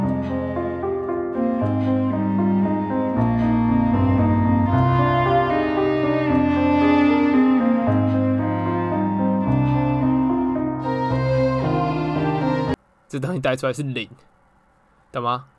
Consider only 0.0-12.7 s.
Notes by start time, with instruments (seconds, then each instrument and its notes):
0.02 grand piano F2, cello G#3
0.29 grand piano C4
0.56 grand piano F4
0.83 grand piano G4
1.09 grand piano F4
1.34 cello A#3, grand piano C4
1.60 grand piano G#2, cello C4
1.87 grand piano C4
2.10 cello G3, grand piano D#4
2.38 grand piano F4
2.63 cello G#3, grand piano D#4
2.90 grand piano C4
3.15 grand piano A#1, cello A#3
3.42 grand piano D#4
3.68 grand piano F2
3.93 grand piano G2, cello C4
4.18 cello A#3, grand piano D#4
4.45 grand piano F2
4.70 grand piano C2, cello F4
4.99 grand piano D4
5.26 grand piano G4
5.50 cello D#4, grand piano G#4
5.77 grand piano G4
6.03 grand piano D4
6.28 grand piano F2, cello D4
6.56 grand piano C4
6.81 grand piano G#4
7.09 grand piano A#4
7.34 cello C4, grand piano G#4
7.60 cello A#3, grand piano C4
7.85 grand piano G#2, cello C4
8.13 grand piano C4
8.38 cello F3, grand piano D#4
8.66 grand piano F4
8.92 cello G3, grand piano D#4
9.19 grand piano C4
9.44 grand piano C2, cello D4
9.74 grand piano C4
10.00 cello C4, grand piano D#4
10.29 grand piano F4
10.55 grand piano D#4
10.83 grand piano C4, violin section A#4
11.10 grand piano C2, violin section C5
11.38 grand piano C4
11.63 grand piano D#3, cello D4, violin section F4
11.89 grand piano F4
12.16 grand piano D#3, violin section G4
12.42 grand piano C4, violin section A#4
12.67 grand piano F2, cello C4, violin section G#4